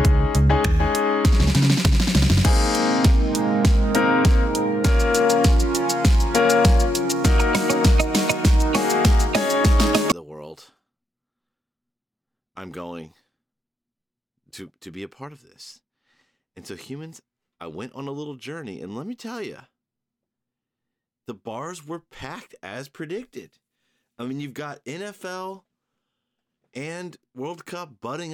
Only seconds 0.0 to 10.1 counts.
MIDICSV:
0, 0, Header, 1, 7, 480
1, 0, Start_track
1, 0, Tempo, 600000
1, 38, Time_signature, 4, 2, 24, 8
1, 8095, End_track
2, 0, Start_track
2, 0, Title_t, "Analog synth pad"
2, 0, Program_c, 0, 89
2, 1958, Note_on_c, 0, 56, 77
2, 1958, Note_on_c, 0, 58, 68
2, 1958, Note_on_c, 0, 60, 69
2, 1958, Note_on_c, 0, 63, 69
2, 1958, Note_on_c, 0, 70, 82
2, 3859, Note_off_c, 0, 56, 0
2, 3859, Note_off_c, 0, 58, 0
2, 3859, Note_off_c, 0, 60, 0
2, 3859, Note_off_c, 0, 63, 0
2, 3876, Note_on_c, 0, 65, 68
2, 3877, Note_on_c, 0, 61, 72
2, 5766, Note_off_c, 0, 70, 0
2, 5778, Note_off_c, 0, 61, 0
2, 5778, Note_off_c, 0, 65, 0
2, 5796, Note_on_c, 0, 66, 71
2, 5797, Note_on_c, 0, 63, 79
2, 5798, Note_on_c, 0, 70, 84
2, 7460, Note_off_c, 0, 66, 0
2, 7461, Note_off_c, 0, 63, 0
2, 7461, Note_off_c, 0, 70, 0
2, 7478, Note_on_c, 0, 73, 84
2, 7479, Note_on_c, 0, 63, 79
2, 7479, Note_on_c, 0, 68, 71
2, 8095, Note_off_c, 0, 63, 0
2, 8095, Note_off_c, 0, 68, 0
2, 8095, Note_off_c, 0, 73, 0
2, 8095, End_track
3, 0, Start_track
3, 0, Title_t, "Clean electric guitar"
3, 0, Program_c, 1, 27
3, 6038, Note_on_c, 1, 63, 73
3, 6108, Note_off_c, 1, 63, 0
3, 6157, Note_on_c, 1, 61, 77
3, 6227, Note_off_c, 1, 61, 0
3, 6397, Note_on_c, 1, 63, 70
3, 6467, Note_off_c, 1, 63, 0
3, 6637, Note_on_c, 1, 63, 79
3, 6707, Note_off_c, 1, 63, 0
3, 6997, Note_on_c, 1, 61, 78
3, 7067, Note_off_c, 1, 61, 0
3, 7478, Note_on_c, 1, 63, 86
3, 7548, Note_off_c, 1, 63, 0
3, 7957, Note_on_c, 1, 63, 77
3, 8027, Note_off_c, 1, 63, 0
3, 8095, End_track
4, 0, Start_track
4, 0, Title_t, "Grand piano"
4, 0, Program_c, 2, 0
4, 0, Note_on_c, 2, 56, 88
4, 0, Note_on_c, 2, 61, 81
4, 0, Note_on_c, 2, 63, 80
4, 0, Note_on_c, 2, 68, 102
4, 277, Note_off_c, 2, 56, 0
4, 278, Note_off_c, 2, 61, 0
4, 279, Note_off_c, 2, 63, 0
4, 279, Note_off_c, 2, 68, 0
4, 397, Note_on_c, 2, 56, 92
4, 398, Note_on_c, 2, 61, 79
4, 399, Note_on_c, 2, 63, 82
4, 400, Note_on_c, 2, 68, 99
4, 522, Note_off_c, 2, 56, 0
4, 522, Note_off_c, 2, 61, 0
4, 523, Note_off_c, 2, 63, 0
4, 523, Note_off_c, 2, 68, 0
4, 637, Note_on_c, 2, 56, 89
4, 638, Note_on_c, 2, 61, 78
4, 639, Note_on_c, 2, 63, 80
4, 640, Note_on_c, 2, 68, 96
4, 1135, Note_off_c, 2, 56, 0
4, 1135, Note_off_c, 2, 61, 0
4, 1136, Note_off_c, 2, 63, 0
4, 1136, Note_off_c, 2, 68, 0
4, 1955, Note_on_c, 2, 58, 82
4, 1957, Note_on_c, 2, 60, 73
4, 1958, Note_on_c, 2, 63, 73
4, 1960, Note_on_c, 2, 68, 89
4, 2454, Note_off_c, 2, 58, 0
4, 2455, Note_off_c, 2, 60, 0
4, 2455, Note_off_c, 2, 63, 0
4, 2456, Note_off_c, 2, 68, 0
4, 3157, Note_on_c, 2, 58, 83
4, 3158, Note_on_c, 2, 60, 74
4, 3159, Note_on_c, 2, 63, 73
4, 3161, Note_on_c, 2, 70, 88
4, 3530, Note_off_c, 2, 58, 0
4, 3531, Note_off_c, 2, 60, 0
4, 3532, Note_off_c, 2, 63, 0
4, 3532, Note_off_c, 2, 70, 0
4, 3875, Note_on_c, 2, 58, 83
4, 3876, Note_on_c, 2, 61, 74
4, 3878, Note_on_c, 2, 65, 75
4, 3879, Note_on_c, 2, 70, 90
4, 4374, Note_off_c, 2, 58, 0
4, 4374, Note_off_c, 2, 61, 0
4, 4375, Note_off_c, 2, 65, 0
4, 4376, Note_off_c, 2, 70, 0
4, 5075, Note_on_c, 2, 58, 82
4, 5076, Note_on_c, 2, 61, 75
4, 5078, Note_on_c, 2, 65, 78
4, 5080, Note_on_c, 2, 70, 89
4, 5450, Note_off_c, 2, 58, 0
4, 5450, Note_off_c, 2, 61, 0
4, 5451, Note_off_c, 2, 65, 0
4, 5452, Note_off_c, 2, 70, 0
4, 5795, Note_on_c, 2, 58, 83
4, 5797, Note_on_c, 2, 63, 77
4, 5798, Note_on_c, 2, 66, 73
4, 5799, Note_on_c, 2, 70, 92
4, 6294, Note_off_c, 2, 58, 0
4, 6294, Note_off_c, 2, 63, 0
4, 6295, Note_off_c, 2, 66, 0
4, 6296, Note_off_c, 2, 70, 0
4, 6996, Note_on_c, 2, 58, 87
4, 6997, Note_on_c, 2, 63, 78
4, 6998, Note_on_c, 2, 66, 79
4, 6999, Note_on_c, 2, 68, 94
4, 7370, Note_off_c, 2, 58, 0
4, 7370, Note_off_c, 2, 63, 0
4, 7371, Note_off_c, 2, 66, 0
4, 7372, Note_off_c, 2, 68, 0
4, 7477, Note_on_c, 2, 61, 91
4, 7478, Note_on_c, 2, 63, 81
4, 7479, Note_on_c, 2, 68, 83
4, 7481, Note_on_c, 2, 73, 100
4, 8095, Note_off_c, 2, 61, 0
4, 8095, Note_off_c, 2, 63, 0
4, 8095, Note_off_c, 2, 68, 0
4, 8095, Note_off_c, 2, 73, 0
4, 8095, End_track
5, 0, Start_track
5, 0, Title_t, "Picked electric bass"
5, 0, Program_c, 3, 34
5, 38, Note_on_c, 3, 37, 107
5, 183, Note_off_c, 3, 37, 0
5, 279, Note_on_c, 3, 37, 93
5, 424, Note_off_c, 3, 37, 0
5, 517, Note_on_c, 3, 39, 94
5, 663, Note_off_c, 3, 39, 0
5, 1118, Note_on_c, 3, 37, 94
5, 1191, Note_off_c, 3, 37, 0
5, 1238, Note_on_c, 3, 49, 94
5, 1384, Note_off_c, 3, 49, 0
5, 1479, Note_on_c, 3, 49, 103
5, 1551, Note_off_c, 3, 49, 0
5, 1719, Note_on_c, 3, 37, 84
5, 1791, Note_off_c, 3, 37, 0
5, 1838, Note_on_c, 3, 30, 90
5, 1911, Note_off_c, 3, 30, 0
5, 8095, End_track
6, 0, Start_track
6, 0, Title_t, "Muted clean electric guitar strokes"
6, 5917, Note_on_c, 9, 29, 47
6, 5997, Note_off_c, 9, 29, 0
6, 6518, Note_on_c, 9, 29, 48
6, 6598, Note_off_c, 9, 29, 0
6, 7838, Note_on_c, 9, 29, 47
6, 7918, Note_off_c, 9, 29, 0
6, 8095, End_track
7, 0, Start_track
7, 0, Title_t, "Drums"
7, 38, Note_on_c, 9, 36, 119
7, 38, Note_on_c, 9, 42, 76
7, 118, Note_off_c, 9, 36, 0
7, 118, Note_off_c, 9, 42, 0
7, 277, Note_on_c, 9, 42, 54
7, 357, Note_off_c, 9, 42, 0
7, 515, Note_on_c, 9, 42, 68
7, 517, Note_on_c, 9, 26, 104
7, 517, Note_on_c, 9, 36, 101
7, 595, Note_off_c, 9, 42, 0
7, 597, Note_off_c, 9, 26, 0
7, 597, Note_off_c, 9, 36, 0
7, 759, Note_on_c, 9, 42, 65
7, 839, Note_off_c, 9, 42, 0
7, 998, Note_on_c, 9, 36, 106
7, 998, Note_on_c, 9, 38, 53
7, 999, Note_on_c, 9, 42, 76
7, 1058, Note_off_c, 9, 38, 0
7, 1058, Note_on_c, 9, 38, 48
7, 1078, Note_off_c, 9, 36, 0
7, 1079, Note_off_c, 9, 42, 0
7, 1119, Note_off_c, 9, 38, 0
7, 1119, Note_on_c, 9, 38, 58
7, 1178, Note_off_c, 9, 38, 0
7, 1178, Note_on_c, 9, 38, 51
7, 1238, Note_off_c, 9, 38, 0
7, 1238, Note_on_c, 9, 38, 62
7, 1238, Note_on_c, 9, 42, 52
7, 1298, Note_off_c, 9, 38, 0
7, 1298, Note_on_c, 9, 38, 57
7, 1318, Note_off_c, 9, 42, 0
7, 1358, Note_off_c, 9, 38, 0
7, 1358, Note_on_c, 9, 38, 77
7, 1418, Note_off_c, 9, 38, 0
7, 1418, Note_on_c, 9, 38, 65
7, 1478, Note_off_c, 9, 38, 0
7, 1478, Note_on_c, 9, 38, 80
7, 1479, Note_on_c, 9, 36, 118
7, 1479, Note_on_c, 9, 42, 73
7, 1538, Note_off_c, 9, 38, 0
7, 1538, Note_on_c, 9, 38, 69
7, 1559, Note_off_c, 9, 36, 0
7, 1559, Note_off_c, 9, 42, 0
7, 1598, Note_off_c, 9, 38, 0
7, 1598, Note_on_c, 9, 38, 88
7, 1658, Note_off_c, 9, 38, 0
7, 1658, Note_on_c, 9, 38, 74
7, 1718, Note_off_c, 9, 38, 0
7, 1718, Note_on_c, 9, 38, 93
7, 1720, Note_on_c, 9, 42, 51
7, 1778, Note_off_c, 9, 38, 0
7, 1778, Note_on_c, 9, 38, 85
7, 1800, Note_off_c, 9, 42, 0
7, 1838, Note_off_c, 9, 38, 0
7, 1838, Note_on_c, 9, 38, 101
7, 1898, Note_off_c, 9, 38, 0
7, 1898, Note_on_c, 9, 38, 86
7, 1958, Note_off_c, 9, 38, 0
7, 1958, Note_on_c, 9, 36, 113
7, 1958, Note_on_c, 9, 38, 52
7, 1958, Note_on_c, 9, 42, 78
7, 1958, Note_on_c, 9, 49, 91
7, 2038, Note_off_c, 9, 36, 0
7, 2038, Note_off_c, 9, 38, 0
7, 2038, Note_off_c, 9, 42, 0
7, 2038, Note_off_c, 9, 49, 0
7, 2198, Note_on_c, 9, 42, 53
7, 2278, Note_off_c, 9, 42, 0
7, 2436, Note_on_c, 9, 42, 65
7, 2437, Note_on_c, 9, 36, 107
7, 2438, Note_on_c, 9, 38, 54
7, 2516, Note_off_c, 9, 42, 0
7, 2517, Note_off_c, 9, 36, 0
7, 2518, Note_off_c, 9, 38, 0
7, 2679, Note_on_c, 9, 42, 63
7, 2759, Note_off_c, 9, 42, 0
7, 2917, Note_on_c, 9, 38, 59
7, 2918, Note_on_c, 9, 36, 103
7, 2918, Note_on_c, 9, 42, 80
7, 2997, Note_off_c, 9, 38, 0
7, 2998, Note_off_c, 9, 36, 0
7, 2998, Note_off_c, 9, 42, 0
7, 3158, Note_on_c, 9, 42, 52
7, 3238, Note_off_c, 9, 42, 0
7, 3398, Note_on_c, 9, 38, 64
7, 3399, Note_on_c, 9, 36, 125
7, 3399, Note_on_c, 9, 42, 71
7, 3478, Note_off_c, 9, 38, 0
7, 3479, Note_off_c, 9, 36, 0
7, 3479, Note_off_c, 9, 42, 0
7, 3639, Note_on_c, 9, 42, 53
7, 3719, Note_off_c, 9, 42, 0
7, 3877, Note_on_c, 9, 36, 115
7, 3877, Note_on_c, 9, 38, 69
7, 3877, Note_on_c, 9, 42, 80
7, 3877, Note_on_c, 9, 82, 81
7, 3957, Note_off_c, 9, 36, 0
7, 3957, Note_off_c, 9, 38, 0
7, 3957, Note_off_c, 9, 42, 0
7, 3957, Note_off_c, 9, 82, 0
7, 3996, Note_on_c, 9, 82, 52
7, 4076, Note_off_c, 9, 82, 0
7, 4117, Note_on_c, 9, 42, 55
7, 4117, Note_on_c, 9, 82, 53
7, 4197, Note_off_c, 9, 42, 0
7, 4197, Note_off_c, 9, 82, 0
7, 4238, Note_on_c, 9, 82, 77
7, 4318, Note_off_c, 9, 82, 0
7, 4355, Note_on_c, 9, 42, 70
7, 4355, Note_on_c, 9, 82, 70
7, 4357, Note_on_c, 9, 36, 109
7, 4357, Note_on_c, 9, 38, 70
7, 4435, Note_off_c, 9, 42, 0
7, 4435, Note_off_c, 9, 82, 0
7, 4437, Note_off_c, 9, 36, 0
7, 4437, Note_off_c, 9, 38, 0
7, 4477, Note_on_c, 9, 82, 60
7, 4557, Note_off_c, 9, 82, 0
7, 4598, Note_on_c, 9, 42, 66
7, 4598, Note_on_c, 9, 82, 66
7, 4678, Note_off_c, 9, 42, 0
7, 4678, Note_off_c, 9, 82, 0
7, 4716, Note_on_c, 9, 82, 75
7, 4796, Note_off_c, 9, 82, 0
7, 4838, Note_on_c, 9, 36, 104
7, 4838, Note_on_c, 9, 38, 77
7, 4839, Note_on_c, 9, 42, 79
7, 4839, Note_on_c, 9, 82, 82
7, 4918, Note_off_c, 9, 36, 0
7, 4918, Note_off_c, 9, 38, 0
7, 4919, Note_off_c, 9, 42, 0
7, 4919, Note_off_c, 9, 82, 0
7, 4960, Note_on_c, 9, 82, 46
7, 5040, Note_off_c, 9, 82, 0
7, 5078, Note_on_c, 9, 42, 53
7, 5078, Note_on_c, 9, 82, 52
7, 5158, Note_off_c, 9, 42, 0
7, 5158, Note_off_c, 9, 82, 0
7, 5198, Note_on_c, 9, 82, 82
7, 5278, Note_off_c, 9, 82, 0
7, 5317, Note_on_c, 9, 38, 80
7, 5318, Note_on_c, 9, 36, 123
7, 5319, Note_on_c, 9, 42, 74
7, 5319, Note_on_c, 9, 82, 71
7, 5397, Note_off_c, 9, 38, 0
7, 5398, Note_off_c, 9, 36, 0
7, 5399, Note_off_c, 9, 42, 0
7, 5399, Note_off_c, 9, 82, 0
7, 5437, Note_on_c, 9, 82, 53
7, 5517, Note_off_c, 9, 82, 0
7, 5560, Note_on_c, 9, 42, 55
7, 5560, Note_on_c, 9, 82, 53
7, 5640, Note_off_c, 9, 42, 0
7, 5640, Note_off_c, 9, 82, 0
7, 5678, Note_on_c, 9, 82, 71
7, 5758, Note_off_c, 9, 82, 0
7, 5797, Note_on_c, 9, 36, 121
7, 5798, Note_on_c, 9, 38, 85
7, 5798, Note_on_c, 9, 42, 79
7, 5798, Note_on_c, 9, 82, 82
7, 5877, Note_off_c, 9, 36, 0
7, 5878, Note_off_c, 9, 38, 0
7, 5878, Note_off_c, 9, 42, 0
7, 5878, Note_off_c, 9, 82, 0
7, 5918, Note_on_c, 9, 82, 54
7, 5998, Note_off_c, 9, 82, 0
7, 6038, Note_on_c, 9, 38, 85
7, 6038, Note_on_c, 9, 46, 76
7, 6038, Note_on_c, 9, 82, 54
7, 6118, Note_off_c, 9, 38, 0
7, 6118, Note_off_c, 9, 46, 0
7, 6118, Note_off_c, 9, 82, 0
7, 6160, Note_on_c, 9, 82, 76
7, 6240, Note_off_c, 9, 82, 0
7, 6276, Note_on_c, 9, 42, 69
7, 6276, Note_on_c, 9, 82, 72
7, 6277, Note_on_c, 9, 36, 106
7, 6278, Note_on_c, 9, 38, 85
7, 6356, Note_off_c, 9, 42, 0
7, 6356, Note_off_c, 9, 82, 0
7, 6357, Note_off_c, 9, 36, 0
7, 6358, Note_off_c, 9, 38, 0
7, 6398, Note_on_c, 9, 82, 64
7, 6478, Note_off_c, 9, 82, 0
7, 6518, Note_on_c, 9, 38, 92
7, 6519, Note_on_c, 9, 46, 96
7, 6519, Note_on_c, 9, 82, 65
7, 6598, Note_off_c, 9, 38, 0
7, 6599, Note_off_c, 9, 46, 0
7, 6599, Note_off_c, 9, 82, 0
7, 6636, Note_on_c, 9, 82, 69
7, 6716, Note_off_c, 9, 82, 0
7, 6758, Note_on_c, 9, 36, 107
7, 6758, Note_on_c, 9, 38, 91
7, 6759, Note_on_c, 9, 42, 83
7, 6759, Note_on_c, 9, 82, 81
7, 6838, Note_off_c, 9, 36, 0
7, 6838, Note_off_c, 9, 38, 0
7, 6839, Note_off_c, 9, 42, 0
7, 6839, Note_off_c, 9, 82, 0
7, 6880, Note_on_c, 9, 82, 49
7, 6960, Note_off_c, 9, 82, 0
7, 6998, Note_on_c, 9, 38, 92
7, 6998, Note_on_c, 9, 46, 74
7, 6998, Note_on_c, 9, 82, 53
7, 7078, Note_off_c, 9, 38, 0
7, 7078, Note_off_c, 9, 46, 0
7, 7078, Note_off_c, 9, 82, 0
7, 7118, Note_on_c, 9, 82, 89
7, 7198, Note_off_c, 9, 82, 0
7, 7238, Note_on_c, 9, 38, 103
7, 7239, Note_on_c, 9, 36, 127
7, 7239, Note_on_c, 9, 42, 74
7, 7239, Note_on_c, 9, 82, 77
7, 7318, Note_off_c, 9, 38, 0
7, 7319, Note_off_c, 9, 36, 0
7, 7319, Note_off_c, 9, 42, 0
7, 7319, Note_off_c, 9, 82, 0
7, 7357, Note_on_c, 9, 82, 54
7, 7437, Note_off_c, 9, 82, 0
7, 7478, Note_on_c, 9, 38, 100
7, 7480, Note_on_c, 9, 46, 80
7, 7480, Note_on_c, 9, 82, 57
7, 7558, Note_off_c, 9, 38, 0
7, 7560, Note_off_c, 9, 46, 0
7, 7560, Note_off_c, 9, 82, 0
7, 7599, Note_on_c, 9, 82, 76
7, 7679, Note_off_c, 9, 82, 0
7, 7717, Note_on_c, 9, 36, 125
7, 7718, Note_on_c, 9, 38, 99
7, 7718, Note_on_c, 9, 42, 84
7, 7718, Note_on_c, 9, 82, 81
7, 7797, Note_off_c, 9, 36, 0
7, 7798, Note_off_c, 9, 38, 0
7, 7798, Note_off_c, 9, 42, 0
7, 7798, Note_off_c, 9, 82, 0
7, 7837, Note_on_c, 9, 82, 55
7, 7838, Note_on_c, 9, 38, 104
7, 7917, Note_off_c, 9, 82, 0
7, 7918, Note_off_c, 9, 38, 0
7, 7957, Note_on_c, 9, 46, 80
7, 7957, Note_on_c, 9, 82, 55
7, 7958, Note_on_c, 9, 38, 105
7, 8037, Note_off_c, 9, 46, 0
7, 8037, Note_off_c, 9, 82, 0
7, 8038, Note_off_c, 9, 38, 0
7, 8095, End_track
0, 0, End_of_file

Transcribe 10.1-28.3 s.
the world. I'm going to to be a part of this. And so humans, I went on a little journey, and let me tell you, the bars were packed as predicted. I mean, you've got NFL and World Cup butting